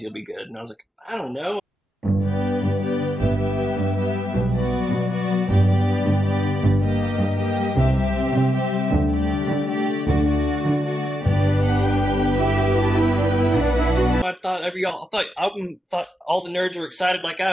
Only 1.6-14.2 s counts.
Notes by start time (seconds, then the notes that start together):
2.04 G1 G2
2.23 D3 B3 G4 D5
2.44 B3
2.63 G2 D3
2.81 B3 G4 D5
3.00 D3
3.19 G1 G2 B3 G4 E5
3.38 G3 B3 G4 E5
3.58 B3
3.77 G2 G3
3.96 B3 G4 E5
4.15 G3
4.34 B1 B2
4.54 F#3 B3 F#4 D5
4.72 B3
4.91 B2 F#3
5.10 B3 F#4 D5
5.31 F#3
5.49 G1 G2 B3 G4 D5
5.67 D3 B3 G4 D5
5.88 B3
6.06 G2 D3
6.24 B3 G4 D5
6.44 D3
6.63 G1 G2
6.82 G3 A#3 G4 D#5
7.02 A#3
7.20 G2 G3
7.38 A#3 G4 D#5
7.58 G3
7.76 C2 C3 C4 G4 E5
7.95 G3 C4 G4 E5
8.16 C4
8.34 C3 G3
8.53 C4 G4 E5
8.74 G3
8.92 D2 D3
9.11 A3 G4 D5
9.33 D4
9.50 D3 A3
9.68 A3 G4 A4 D5
9.90 A3
10.07 D2 D3 A3 F#4 D5
10.27 A3 F#4 D5
10.46 D4
10.66 D3 A3
10.84 A3 F#4 A4 D5
11.05 A3
11.24 G1 G2 B3 D4 G4 B4 D5
11.43 B3
11.63 D4 F#5
11.82 G4 G5
12.02 D4
12.22 B3
12.40 G2 E4 G4 E5
12.60 B3
12.79 E4 A5
12.98 E4 B4 G5
13.18 D4 E4
13.36 B3 E4
13.54 B1 B2 D4 F#5
13.74 B3 E4
13.93 D4 F#4
14.13 E4 B4 A5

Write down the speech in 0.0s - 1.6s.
You'll be good." And I was like, "I don't know.